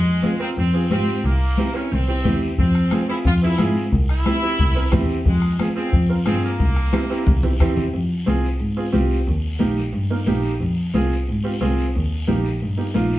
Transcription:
Already playing: saxophone section G#3
0.22 upright piano C4 F4 G#4, high conga, short guiro
0.39 upright piano C4 F4 A#4, saxophone section C4, short guiro
0.57 double bass F2, saxophone section C4, high conga, long guiro
0.73 upright piano C4 F4 G#4
0.90 double bass G#2, saxophone section C4, upright piano C4 F4 G4, high conga, short guiro
1.07 short guiro
1.24 double bass C2, saxophone section A#3, high conga, long guiro
1.57 upright piano C4 E4 G4, high conga, short guiro
1.74 upright piano C4 E4 A#4, saxophone section C#4, short guiro
1.92 double bass C2, saxophone section C4, high conga, low conga, long guiro
2.08 upright piano C4 E4 G4, saxophone section C4
2.24 double bass E2, upright piano C4 E4 G4, high conga, low conga, short guiro
2.41 short guiro
2.58 double bass F2, saxophone section C4, bombo low, high conga, long guiro
2.75 bombo rim
2.91 upright piano C4 F4 G#4, bombo rim, high conga, short guiro
3.08 upright piano C4 F4 G#4, saxophone section E4, short guiro
3.25 double bass F2, saxophone section F4, bombo low, high conga, long guiro
3.42 upright piano C4 F4 G#4, saxophone section E4
3.58 double bass G#2, upright piano C4 F4 G#4, bombo rim, high conga, short guiro
3.76 short guiro
3.92 double bass C2, bombo low, high conga, long guiro
4.09 saxophone section E4, bombo rim
4.26 upright piano C4 E4 G4, bombo rim, high conga, short guiro
4.42 upright piano C4 E4 G4, short guiro
4.59 double bass C2, bombo low, high conga, long guiro
4.75 upright piano C4 E4 A#4
4.92 double bass E2, upright piano C4 E4 G4, bombo low, bombo rim, high conga, low conga, short guiro
5.09 short guiro
5.25 double bass F2, saxophone section G#3, bombo low, high conga, long guiro
5.42 bombo rim
5.59 upright piano C4 F4 G#4, bombo rim, high conga, short guiro
5.75 saxophone section C4, upright piano C4 F4 G#4, short guiro
5.92 double bass F2, bombo low, high conga, long guiro
6.09 upright piano C4 F4 A#4
6.25 double bass G2, upright piano C4 F4 G#4, saxophone section C4, bombo rim, high conga, short guiro
6.43 saxophone section A#3, short guiro
6.60 double bass C2, bombo low, high conga, long guiro
6.76 bombo rim
6.92 upright piano C4 E4 G4, bombo rim, high conga, short guiro
7.09 upright piano C4 E4 G4, short guiro
7.26 double bass C2, bombo low, low conga, long guiro
7.43 upright piano C4 E4 G4, low conga
7.59 double bass E2, upright piano C4 E4 G4, bombo low, bombo rim, short guiro
7.76 low conga, short guiro
7.94 double bass F2, high conga, long guiro
8.26 double bass C2, upright piano C4 F4 G#4, high conga, short guiro
8.44 short guiro
8.60 double bass G#2, high conga, long guiro
8.77 upright piano C4 F4 G#4
8.92 double bass C2, upright piano C4 F4 G4, high conga, short guiro
9.10 short guiro
9.27 double bass D#2, high conga, long guiro
9.59 double bass A#1, upright piano A#3 D#4 G4, high conga, short guiro
9.77 short guiro
9.93 double bass G2, high conga, long guiro
10.10 upright piano A#3 D#4 A#4
10.26 double bass A#1, upright piano A#3 D#4 G4, high conga, short guiro
10.42 short guiro
10.60 double bass F2, high conga, long guiro
10.93 double bass C2, upright piano C4 F4 G#4, high conga, short guiro
11.10 short guiro
11.27 double bass G#2, high conga, long guiro
11.44 upright piano C4 F4 G4
11.61 double bass C2, upright piano C4 F4 G#4, high conga, short guiro
11.77 short guiro
11.93 double bass D#2, high conga, long guiro
12.27 double bass A#1, upright piano A#3 D#4 G4, high conga, short guiro
12.44 short guiro
12.60 double bass G2, high conga, long guiro
12.77 upright piano A#3 D#4 G4
12.94 double bass A#1, upright piano A#3 D#4 F4, high conga, short guiro
13.11 short guiro

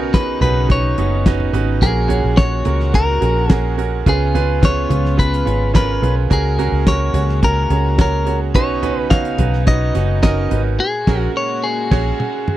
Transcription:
Already playing: fingered electric bass B1, upright piano B2 C#4 D#4 F#4 A#4 B4, string section C#3 B3 D#4, clean electric guitar F#4
0.13 upright piano C#4 D#4 F#4 G#4, clean electric guitar B4, kick, snare, clap, closed hi-hat
0.41 fingered electric bass B1, upright piano C#4 D#4 F#4 B4, clean electric guitar B4, closed hi-hat, floor tom
0.69 upright piano C#4 D#4 F#4 B4, clean electric guitar C#5, kick, closed hi-hat
0.98 fingered electric bass F#1, upright piano C#4 D#4 F#4 B4, closed hi-hat
1.26 upright piano C#4 D#4 F#4 B4, kick, snare, clap, closed hi-hat
1.40 floor tom
1.53 fingered electric bass G#1, upright piano C#4 D#4 F#4 B4, closed hi-hat
1.82 fingered electric bass A#1, upright piano A#2 C#4 F#4 G#4 A#4, string section A#2 G#3 F#4, clean electric guitar G#4, kick, closed hi-hat
2.08 upright piano C#4 F#4 G#4 C#5, closed hi-hat, floor tom
2.24 fingered electric bass A#1
2.36 upright piano C#4 F#4 G#4 C#5, clean electric guitar C#5, kick, snare, clap, closed hi-hat
2.65 fingered electric bass C#2, upright piano C#4 F#4 G#4 A#4, closed hi-hat, floor tom
2.80 snare
2.93 upright piano C#4 F#4 G#4 A#4, clean electric guitar A#4, kick, closed hi-hat
3.21 fingered electric bass A#1, upright piano C#4 F#4 G#4 A#4, closed hi-hat
3.50 upright piano C#4 F#4 G#4 A#4, clean electric guitar G#4, kick, snare, clap, closed hi-hat
3.77 upright piano C#4 F#4 G#4 A#4, closed hi-hat
4.06 fingered electric bass C#2, string section C#3 B3 F4, upright piano C#3 C#4 F4 G#4 B4, clean electric guitar G#4, kick, closed hi-hat
4.35 upright piano C#4 F4 G#4 B4, closed hi-hat, floor tom
4.62 upright piano C#4 F4 G#4 B4, clean electric guitar C#5, kick, snare, clap, closed hi-hat
4.89 fingered electric bass C#2, upright piano C#4 F4 G#4 B4, closed hi-hat, floor tom
5.05 snare
5.17 upright piano C#4 F4 G#4 B4, clean electric guitar B4, kick, closed hi-hat
5.34 closed hi-hat
5.45 fingered electric bass G#1, upright piano C#4 F4 G#4 C#5, closed hi-hat
5.74 upright piano C#4 F4 G#4 A#4, clean electric guitar B4, kick, snare, clap, closed hi-hat
6.02 fingered electric bass B1, upright piano C#4 F4 G#4 B4, closed hi-hat
6.30 fingered electric bass C#2, string section A#2 G#3 F#4, upright piano C#3 C#4 F#4 G#4 A#4, clean electric guitar G#4, kick, closed hi-hat
6.59 upright piano C#4 F#4 G#4 A#4, closed hi-hat, floor tom
6.72 fingered electric bass C#2
6.87 upright piano C#4 F#4 G#4 A#4, clean electric guitar C#5, kick, snare, clap, closed hi-hat
7.13 fingered electric bass C#2, upright piano C#4 F#4 G#4 C#5, closed hi-hat, floor tom
7.29 snare
7.42 upright piano C#4 F#4 G#4 A#4, clean electric guitar A#4, kick, closed hi-hat
7.70 fingered electric bass C#2, upright piano C#4 F#4 G#4 C#5, closed hi-hat
7.98 upright piano C#4 F#4 G#4 C#5, clean electric guitar A#4, kick, snare, clap, closed hi-hat
8.26 upright piano C#4 F#4 G#4 C#5, closed hi-hat
8.53 fingered electric bass B1, upright piano B2 C#4 D#4 F#4 B4, string section C#3 B3 D#4, clean electric guitar C#5, kick, closed hi-hat
8.82 upright piano C#4 D#4 F#4 B4, closed hi-hat, floor tom
9.10 upright piano C#4 D#4 F#4 C#5, clean electric guitar F5, kick, snare, clap, closed hi-hat
9.25 closed hi-hat
9.38 fingered electric bass B1, upright piano C#4 D#4 F#4 B4, closed hi-hat, floor tom
9.53 snare
9.66 upright piano C#4 D#4 F#4 B4, clean electric guitar D#5, kick, closed hi-hat
9.95 fingered electric bass F#1, upright piano C#4 D#4 F#4 B4, closed hi-hat
10.23 upright piano C#4 D#4 F#4 A#4, clean electric guitar D#5, kick, snare, clap, closed hi-hat
10.50 fingered electric bass G#1, upright piano C#4 D#4 F#4 B4, closed hi-hat
10.80 string section A#2 G#3 F#4, clean electric guitar G#4
11.07 fingered electric bass A#1, upright piano C#4 F#4 G#4 A#4, kick, snare, crash
11.20 clean electric guitar F#4
11.37 clean electric guitar C#5
11.64 clean electric guitar G#4
11.91 fingered electric bass A#1, upright piano C#4 F#4 G#4 C#5, kick, snare, crash
12.20 mid tom
12.48 mid tom

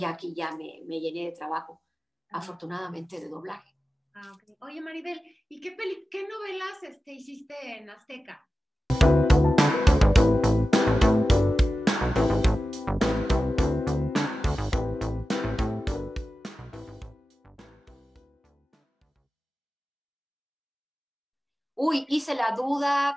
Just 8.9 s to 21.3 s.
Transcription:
Already playing: grand piano E4 G4 B4
9.01 analog synth bass D2, grand piano C4 E4 F#4 B4 E5, kick, closed hi-hat
9.30 analog synth bass D2, grand piano C4 E4 F#4 B4 F#5, kick, closed hi-hat
9.44 grand piano A5
9.58 analog synth bass D3, grand piano B5, snare, clap, closed hi-hat
9.74 grand piano B4
9.87 analog synth bass D2, grand piano A4 C5, kick, closed hi-hat
10.01 analog synth bass G#1, grand piano B4 D5, kick
10.16 analog synth bass A1, grand piano C4 E4 G4 B4, kick, closed hi-hat
10.44 analog synth bass A1, closed hi-hat
10.73 grand piano C4 E4 G4 B4, snare, clap, closed hi-hat
10.87 analog synth bass A1
11.01 analog synth bass A2, grand piano C4 E4 G4 B4, kick, closed hi-hat
11.30 analog synth bass G1, grand piano D4 F#4 A4 B4, kick, closed hi-hat
11.59 kick, closed hi-hat
11.87 snare, clap, closed hi-hat
12.01 analog synth bass B1
12.16 analog synth bass A1, grand piano C4 E4 G4 B4, open hi-hat
12.30 analog synth bass G#1
12.44 analog synth bass A1, kick, closed hi-hat
12.73 closed hi-hat
12.87 analog synth bass G1
13.01 analog synth bass A1, grand piano C4 E4 G4 B4, snare, clap, closed hi-hat
13.29 analog synth bass C2, grand piano C4 E4 G4 B4, kick, closed hi-hat
13.58 analog synth bass D2, grand piano C4 E4 F#4 B4, kick, closed hi-hat
13.87 analog synth bass D2, closed hi-hat
14.15 analog synth bass D3, snare, clap, closed hi-hat
14.44 analog synth bass D2, kick, open hi-hat
14.58 analog synth bass G#1
14.72 analog synth bass A1, grand piano C4 E4 G4 B4, kick, closed hi-hat
15.01 analog synth bass A1, closed hi-hat
15.30 grand piano C4 E4 G4 B4, snare, clap, closed hi-hat
15.44 analog synth bass A1
15.58 analog synth bass A2, grand piano C4 E4 G4 A4, kick, closed hi-hat
15.87 analog synth bass G1, grand piano D4 F#4 A4 A#4, kick, closed hi-hat
15.94 grand piano B4
16.16 kick, closed hi-hat
16.45 snare, clap, closed hi-hat
16.59 analog synth bass B1
16.72 analog synth bass A1, grand piano C4 E4 G4 B4, open hi-hat
16.88 analog synth bass G#1
17.02 analog synth bass A1, kick, closed hi-hat
17.30 closed hi-hat
17.45 analog synth bass G1
17.58 analog synth bass A1, grand piano C4 E4 G4 B4, snare, clap, closed hi-hat
17.87 analog synth bass C2, grand piano C4 E4 G4 B4, kick, open hi-hat
18.15 analog synth bass D2, grand piano C4 E4 F#4 B4, kick, closed hi-hat
18.44 analog synth bass D2, grand piano A5, closed hi-hat
18.73 analog synth bass D3, grand piano E5, snare, clap, closed hi-hat
19.01 analog synth bass D2, kick, open hi-hat
19.16 analog synth bass C#2, kick

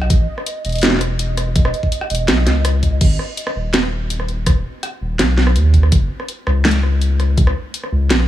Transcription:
Already playing: synth texture D#5
0.01 cross-stick
0.10 sub bass A1, kick, closed hi-hat
0.38 cross-stick
0.46 closed hi-hat
0.65 sub bass E1, closed hi-hat
0.69 closed hi-hat
0.72 closed hi-hat
0.75 closed hi-hat
0.78 closed hi-hat
0.81 snare, closed hi-hat
0.84 snare, closed hi-hat
0.88 snare
0.90 snare
0.92 snare
0.94 snare
0.97 snare
0.99 cross-stick, snare, closed hi-hat
1.19 closed hi-hat
1.37 cross-stick, closed hi-hat
1.56 kick, closed hi-hat
1.65 cross-stick
1.74 closed hi-hat
1.83 kick
1.92 closed hi-hat
2.01 cross-stick
2.10 sub bass E1, closed hi-hat
2.15 closed hi-hat
2.28 sub bass B1, snare, closed hi-hat
2.38 cross-stick
2.46 sub bass C#2, snare, closed hi-hat
2.65 cross-stick, closed hi-hat
2.83 kick, closed hi-hat
3.01 sub bass G#1, kick, closed hi-hat, crash
3.19 cross-stick
3.37 closed hi-hat
3.47 cross-stick
3.56 sub bass D#1
3.74 snare, closed hi-hat
3.83 cross-stick
4.10 closed hi-hat
4.20 cross-stick
4.28 closed hi-hat
4.46 kick, cross-stick, closed hi-hat
4.83 cross-stick, closed hi-hat
5.01 sub bass D#1
5.19 sub bass B1, cross-stick, snare, closed hi-hat
5.38 snare
5.47 cross-stick
5.55 sub bass D#2, closed hi-hat
5.74 kick, closed hi-hat
5.83 cross-stick
5.92 sub bass F#1, kick, closed hi-hat
6.20 cross-stick
6.28 closed hi-hat
6.47 sub bass C#2, cross-stick
6.65 snare, closed hi-hat
6.68 closed hi-hat
6.71 closed hi-hat
6.83 cross-stick
7.01 closed hi-hat
7.20 cross-stick, closed hi-hat
7.37 kick, closed hi-hat
7.47 cross-stick
7.74 closed hi-hat
7.83 cross-stick
7.92 sub bass C#2
8.10 sub bass A#1, snare, closed hi-hat
8.20 cross-stick

